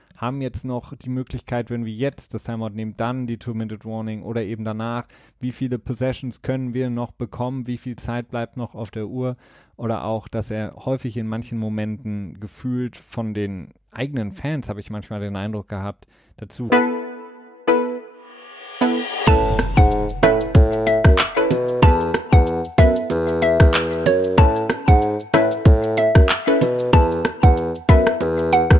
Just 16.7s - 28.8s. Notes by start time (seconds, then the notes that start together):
16.72 B3 E4 A4 B4
17.67 B3 E4 A4 B4
18.00 reverse cymbal
18.81 B3 E4 A4 B4
19.27 A2 C#4 E4 A4 B4 A5, kick, crash, high bongo, impact, shaker
19.45 shaker
19.59 cross-stick, closed hi-hat, high bongo, shaker
19.77 G#2 F#5, kick, shaker
19.91 shaker
20.09 shaker
20.23 A2 C#4 E4 A4 B4 E5, cross-stick, closed hi-hat, low bongo, shaker
20.41 shaker
20.55 A2, kick, high bongo, shaker
20.73 shaker
20.87 E5, closed hi-hat, high bongo, shaker
21.04 F#2, kick, cross-stick, shaker
21.18 clap, shaker
21.36 C#4 E4 A4 B4, shaker
21.51 B2, closed hi-hat, low bongo, shaker
21.68 shaker
21.82 E2 B3 E4 A4 B4 A5, kick, high bongo, shaker
22.01 shaker
22.14 cross-stick, closed hi-hat, high bongo, shaker
22.32 E2 F#5, kick, shaker
22.46 shaker
22.65 shaker
22.78 F#2 B3 E4 A4 B4 E5, kick, closed hi-hat, low bongo, shaker
22.96 shaker
23.10 E2, high bongo, shaker
23.28 shaker
23.42 E5, closed hi-hat, high bongo, shaker
23.60 E2, kick, cross-stick, shaker
23.74 clap, shaker
23.92 shaker
24.06 F#2 C#5, closed hi-hat, low bongo, shaker
24.24 shaker
24.37 A2 C#4 E4 A4 B4 A5, kick, high bongo, shaker
24.56 shaker
24.69 cross-stick, closed hi-hat, high bongo, shaker
24.88 G#2 F#5, kick, shaker
25.02 shaker
25.20 shaker
25.34 A2 C#4 E4 A4 B4 E5, cross-stick, closed hi-hat, low bongo, shaker
25.51 shaker
25.65 A2, kick, high bongo, shaker
25.83 shaker
25.97 E5, closed hi-hat, high bongo, shaker
26.15 F#2, kick, cross-stick, shaker
26.29 clap, shaker
26.47 C#4 E4 A4 B4, shaker
26.61 B2, closed hi-hat, low bongo, shaker
26.79 shaker
26.93 E2 B3 E4 A4 B4 A5, kick, high bongo, shaker
27.11 shaker
27.25 cross-stick, closed hi-hat, high bongo, shaker
27.43 E2 F#5, kick, shaker
27.57 shaker
27.75 shaker
27.89 F#2 B3 E4 A4 B4 E5, kick, closed hi-hat, shaker
28.07 cross-stick, shaker
28.21 E2, high bongo, shaker
28.39 shaker
28.53 F#5, closed hi-hat, high bongo, shaker
28.70 E2, kick, cross-stick, shaker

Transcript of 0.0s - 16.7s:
haben jetzt noch die Möglichkeit, wenn wir jetzt das Timeout nehmen, dann die Two-Minute-Warning oder eben danach, wie viele Possessions können wir noch bekommen, wie viel Zeit bleibt noch auf der Uhr oder auch, dass er häufig in manchen Momenten gefühlt von den eigenen Fans, habe ich manchmal den Eindruck gehabt, dazu